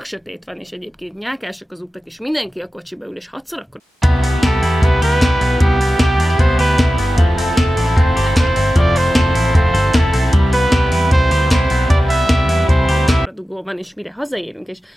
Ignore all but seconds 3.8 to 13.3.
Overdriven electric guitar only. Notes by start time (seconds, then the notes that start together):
4.03 C3 G3 B3 E4 G4
4.22 B3 E4 G4
4.42 G3 B3 E4 G4
4.62 B3 E4 G4
4.81 C3 G3 B3 E4 G4
5.00 B3 E4 G4
5.20 G3 B3 E4 G4
5.41 B3 E4 G4
5.59 C3 G3 B3 E4 G4
5.78 B3 E4 G4
5.98 G3 B3 E4 G4
6.18 B3 E4 G4
6.37 C3 G3 B3 E4 G4
6.57 B3 E4 G4
6.77 G3 B3 E4 G4
6.97 B3 E4 G4
7.16 F3 A3 C4 E4 A4
7.36 C4 E4 A4
7.55 A3 C4 E4 A4
7.75 C4 E4 A4
7.96 F3 A3 C4 E4 A4
8.15 C4 E4 A4
8.35 A3 C4 E4 A4
8.55 C4 E4 A4
8.76 F3 A3 C4 E4 A4
8.95 C4 E4 A4
9.14 A3 C4 E4 A4
9.34 C4 E4 A4
9.54 F3 A3 C4 E4 A4
9.74 C4 E4 A4
9.93 A3 C4 E4 A4
10.13 C4 E4 A4
10.32 C3 E3 G3 C4 E4 B4
10.52 G3 C4 E4 B4
10.70 G3 C4 E4 B4
10.91 G3 C4 E4 B4
11.11 C3 E3 G3 C4 E4 B4
11.30 G3 C4 E4 B4
11.50 G3 C4 E4 B4
11.69 G3 C4 E4 B4
11.89 C3 E3 G3 C4 E4 B4
12.10 G3 C4 E4 B4
12.29 G3 C4 E4 B4
12.49 G3 C4 E4 B4
12.69 C3 E3 G3 C4 E4 B4
12.88 G3 C4 E4 B4
13.08 G3 C4 E4 B4